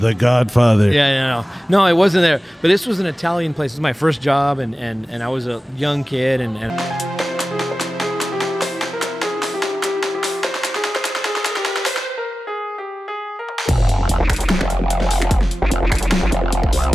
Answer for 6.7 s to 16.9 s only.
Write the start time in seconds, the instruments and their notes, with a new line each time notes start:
Already playing: supersaw synth C3 F3 F4 C5, grand piano F5
6.79 snare
6.90 grand piano G#5
7.00 closed hi-hat
7.20 supersaw synth E4, grand piano C5, snare, riser
7.40 snare, closed hi-hat
7.51 grand piano G#4
7.61 snare
7.71 grand piano C5
7.81 snare, closed hi-hat
8.01 grand piano G#4, snare
8.21 snare, closed hi-hat
8.32 grand piano G4
8.42 snare
8.62 grand piano C5, snare, open hi-hat
8.82 snare
8.93 grand piano A#4
9.02 snare, closed hi-hat
9.23 grand piano G#4, snare
9.43 snare, open hi-hat
9.54 grand piano G4
9.63 snare
9.84 grand piano G4, snare, closed hi-hat
10.04 snare
10.15 grand piano G4
10.24 snare, open hi-hat
10.44 grand piano C5, snare
10.55 snare
10.65 snare, closed hi-hat
10.75 grand piano G#4, snare
10.85 snare
10.96 grand piano C5, snare
11.05 snare, closed hi-hat
11.16 snare
11.25 grand piano G#4, snare
11.36 snare
11.46 snare, closed hi-hat
11.57 grand piano G4, snare
11.66 snare
11.77 snare
11.86 grand piano C5, snare, open hi-hat
11.97 snare
12.17 grand piano A#4
12.47 grand piano G#4
12.78 grand piano G4
13.08 grand piano G#4
13.39 grand piano A#4
13.48 high tom
13.59 snare
13.69 wobble bass F1, supersaw synth F3 F4, kick, closed hi-hat, crash, sub drop
13.89 closed hi-hat
14.09 wobble bass F1, closed hi-hat
14.20 wobble bass F1
14.30 finger snap, kick, closed hi-hat
14.33 closed hi-hat
14.36 closed hi-hat
14.40 closed hi-hat
14.50 snare
14.61 wobble bass F1, finger snap
14.70 closed hi-hat
14.90 closed hi-hat
15.01 snare
15.11 open hi-hat
15.22 finger snap, closed hi-hat
15.31 kick, closed hi-hat
15.42 snare
15.51 closed hi-hat
15.62 wobble bass G1
15.71 wobble bass F1, closed hi-hat
15.82 wobble bass F1
15.92 finger snap, kick, closed hi-hat
15.95 closed hi-hat
15.98 closed hi-hat
16.03 closed hi-hat
16.12 snare
16.23 wobble bass G1
16.32 wobble bass F1, closed hi-hat
16.52 closed hi-hat
16.63 kick
16.73 wobble bass C2, open hi-hat
16.84 closed hi-hat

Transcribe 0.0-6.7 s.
The Godfather. Yeah, yeah, no, no, I wasn't there. But this was an Italian place. It was my first job, and, and, and I was a young kid, and, and